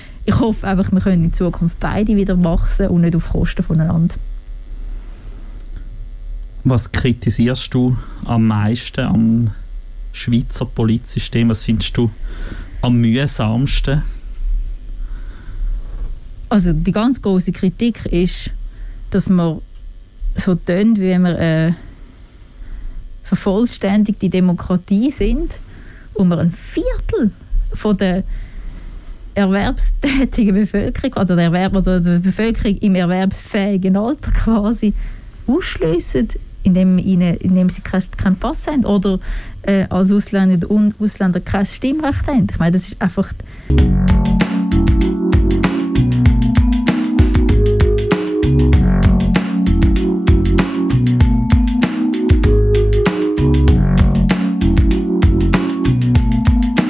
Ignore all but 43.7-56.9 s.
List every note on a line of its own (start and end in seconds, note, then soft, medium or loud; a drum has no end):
43.70 43.80 C#2 medium
43.70 43.80 B3 medium
43.70 43.80 F#4 medium
43.78 44.30 F#1 loud
43.78 45.33 F#3 loud
43.78 kick loud
43.78 closed hi-hat medium
44.08 45.64 A3 medium
44.08 kick loud
44.08 closed hi-hat medium
44.25 closed hi-hat medium
44.40 45.62 C#4 medium
44.40 snare loud
44.40 closed hi-hat medium
44.71 44.97 E1 medium
44.71 45.31 E4 loud
44.71 closed hi-hat medium
44.87 kick medium
44.87 closed hi-hat soft
45.01 45.94 F#4 medium
45.01 closed hi-hat loud
45.32 45.59 F#1 loud
45.32 45.94 E4 medium
45.32 kick loud
45.32 closed hi-hat medium
45.51 closed hi-hat medium
45.63 45.94 C#4 medium
45.63 snare loud
45.63 closed hi-hat medium
45.80 closed hi-hat soft
45.95 46.46 B1 loud
45.95 46.55 B3 medium
45.95 closed hi-hat medium
46.12 closed hi-hat medium
46.25 47.49 A3 medium
46.25 kick loud
46.25 closed hi-hat medium
46.42 closed hi-hat soft
46.55 47.49 B3 medium
46.55 kick medium
46.55 closed hi-hat medium
46.73 closed hi-hat medium
46.86 47.49 D#4 medium
46.86 snare loud
46.86 closed hi-hat medium
47.04 closed hi-hat soft
47.18 47.49 F#4 medium
47.18 kick loud
47.18 snare soft
47.18 closed hi-hat medium
47.34 kick medium
47.34 closed hi-hat soft
47.49 48.01 G#1 loud
47.49 48.73 G#4 medium
47.49 kick medium
47.49 closed hi-hat loud
47.66 closed hi-hat soft
47.80 48.73 F#4 medium
47.80 kick loud
47.80 closed hi-hat medium
47.98 closed hi-hat medium
48.11 48.73 D#4 medium
48.11 snare loud
48.11 closed hi-hat medium
48.27 closed hi-hat soft
48.42 48.75 C#2 medium
48.42 48.73 B3 medium
48.42 closed hi-hat medium
48.59 closed hi-hat medium
48.73 49.25 F#1 loud
48.73 50.27 F#3 loud
48.73 kick loud
48.73 closed hi-hat medium
48.73 maracas medium
49.03 50.59 A3 medium
49.03 kick loud
49.03 closed hi-hat medium
49.03 maracas medium
49.20 closed hi-hat medium
49.34 50.57 C#4 medium
49.34 snare loud
49.34 closed hi-hat medium
49.34 maracas medium
49.66 49.92 E1 medium
49.66 50.26 E4 medium
49.66 closed hi-hat medium
49.66 maracas medium
49.82 kick medium
49.82 closed hi-hat soft
49.96 50.89 F#4 medium
49.96 closed hi-hat loud
49.96 maracas medium
50.27 50.54 F#1 loud
50.27 50.89 E4 medium
50.27 kick loud
50.27 closed hi-hat medium
50.27 maracas medium
50.45 closed hi-hat medium
50.58 50.89 C#4 medium
50.58 snare loud
50.58 closed hi-hat medium
50.58 maracas medium
50.75 closed hi-hat soft
50.89 51.41 B1 loud
50.89 51.50 B3 medium
50.89 closed hi-hat medium
50.89 maracas soft
51.07 closed hi-hat medium
51.20 52.44 A3 medium
51.20 kick loud
51.20 closed hi-hat medium
51.20 maracas medium
51.50 52.44 B3 medium
51.50 kick loud
51.50 closed hi-hat medium
51.50 maracas medium
51.67 closed hi-hat medium
51.81 52.44 D#4 medium
51.81 snare loud
51.81 closed hi-hat medium
51.81 maracas medium
52.13 52.44 F#4 loud
52.13 closed hi-hat medium
52.13 maracas medium
52.29 kick medium
52.29 closed hi-hat soft
52.43 52.95 G#1 loud
52.43 53.68 G#4 medium
52.43 kick medium
52.43 closed hi-hat loud
52.43 maracas medium
52.74 53.68 F#4 medium
52.74 closed hi-hat medium
52.74 maracas medium
52.93 closed hi-hat medium
53.06 53.68 D#4 medium
53.06 snare loud
53.06 closed hi-hat medium
53.06 maracas medium
53.22 closed hi-hat soft
53.37 53.70 C#2 medium
53.37 53.68 B3 medium
53.37 closed hi-hat medium
53.37 maracas soft
53.54 closed hi-hat medium
53.68 54.19 F#1 loud
53.68 55.22 F#3 loud
53.68 kick loud
53.68 closed hi-hat medium
53.68 maracas medium
53.98 55.53 A3 medium
53.98 kick loud
53.98 closed hi-hat medium
53.98 maracas medium
54.15 closed hi-hat medium
54.29 55.52 C#4 medium
54.29 snare loud
54.29 closed hi-hat medium
54.29 maracas medium
54.61 54.87 E1 medium
54.61 55.21 E4 medium
54.61 closed hi-hat medium
54.61 maracas medium
54.77 kick loud
54.77 closed hi-hat soft
54.91 55.84 F#4 medium
54.91 closed hi-hat loud
54.91 maracas medium
55.22 55.49 F#1 loud
55.22 55.84 E4 medium
55.22 kick loud
55.22 closed hi-hat medium
55.22 maracas medium
55.40 closed hi-hat medium
55.53 55.84 C#4 medium
55.53 snare loud
55.53 closed hi-hat medium
55.53 maracas medium
55.69 closed hi-hat soft
55.84 56.36 B1 loud
55.84 56.45 B3 medium
55.84 closed hi-hat medium
55.84 maracas soft
56.01 closed hi-hat medium
56.15 56.90 A3 medium
56.15 kick loud
56.15 closed hi-hat medium
56.15 maracas medium
56.32 closed hi-hat soft
56.45 56.90 B3 medium
56.45 kick loud
56.45 closed hi-hat medium
56.45 maracas medium
56.62 closed hi-hat medium
56.76 56.90 D#4 medium
56.76 snare loud
56.76 closed hi-hat medium
56.76 maracas medium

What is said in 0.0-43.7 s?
Ich hoffe einfach, wir können in Zukunft beide wieder wachsen und nicht auf Kosten voneinander. Was kritisierst du am meisten am Schweizer Polizsystem? Was findest du am mühsamsten? Also die ganz große Kritik ist, dass man so tönt, wie wir eine äh, vervollständigte Demokratie sind und wir ein Viertel von der erwerbstätigen Bevölkerung oder der, Erwerb oder der Bevölkerung im erwerbsfähigen Alter quasi ausschliessen indem, ihnen, indem sie keinen kein Pass haben oder äh, als Ausländer und Ausländer kein Stimmrecht haben. Ich meine, das ist einfach